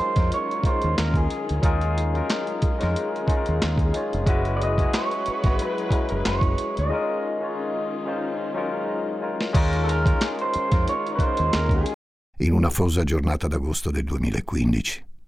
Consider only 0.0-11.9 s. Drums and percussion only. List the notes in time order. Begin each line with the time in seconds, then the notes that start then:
0.16 kick, snare, closed hi-hat
0.32 closed hi-hat
0.51 closed hi-hat
0.63 kick, closed hi-hat
0.82 closed hi-hat
0.98 snare, clap, closed hi-hat
1.14 kick, closed hi-hat
1.30 closed hi-hat
1.49 closed hi-hat
1.63 kick, closed hi-hat
1.81 closed hi-hat
1.98 closed hi-hat
2.15 closed hi-hat
2.30 snare, clap, closed hi-hat
2.47 closed hi-hat
2.62 kick, closed hi-hat
2.80 snare, closed hi-hat
2.96 closed hi-hat
3.16 closed hi-hat
3.28 kick, closed hi-hat
3.46 closed hi-hat
3.62 snare, clap, closed hi-hat
3.78 kick, closed hi-hat
3.94 closed hi-hat
4.13 closed hi-hat
4.27 kick, closed hi-hat
4.45 closed hi-hat
4.62 closed hi-hat
4.78 kick, closed hi-hat
4.94 snare, clap, closed hi-hat
5.11 closed hi-hat
5.26 closed hi-hat
5.44 kick, snare, closed hi-hat
5.59 closed hi-hat
5.79 closed hi-hat
5.91 kick, closed hi-hat
6.09 closed hi-hat
6.25 snare, clap, closed hi-hat
6.41 kick, closed hi-hat
6.58 closed hi-hat
6.77 closed hi-hat
9.40 snare
9.54 kick, closed hi-hat, crash
9.73 closed hi-hat
9.89 closed hi-hat
10.06 kick, closed hi-hat
10.21 snare, clap, closed hi-hat
10.39 closed hi-hat
10.53 closed hi-hat
10.71 kick, snare, closed hi-hat
10.87 closed hi-hat
11.06 closed hi-hat
11.19 kick, closed hi-hat
11.37 closed hi-hat
11.53 snare, clap, closed hi-hat
11.69 kick, closed hi-hat
11.86 closed hi-hat